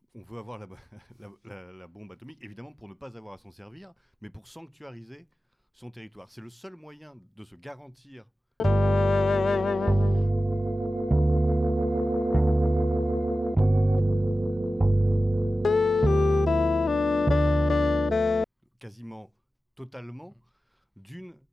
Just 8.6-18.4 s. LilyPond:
<<
  \new Staff \with { instrumentName = "Tenor saxophone" } { \time 12/8 \key g \mixolydian \tempo 4. = 49 g2 r1 | r2 r8 a'8 g'8 e'8 d'8 d'8 d'8 a8 | }
  \new Staff \with { instrumentName = "Tonewheel organ" } { \time 12/8 \key g \mixolydian <a b f'>1. | <bes c' fis'>8 <f a b>1~ <f a b>4. | }
  \new Staff \with { instrumentName = "Fingered electric bass" } { \clef bass \time 12/8 \key g \mixolydian g,,4. g,,4. d,4. d,4. | g,,4. g,,4. d,4. d,4. | }
>>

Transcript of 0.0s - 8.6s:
on veut avoir la, la, bombe atomique, évidemment pour ne pas avoir à s'en servir, mais pour sanctuariser son territoire. C'est le seul moyen de se garantir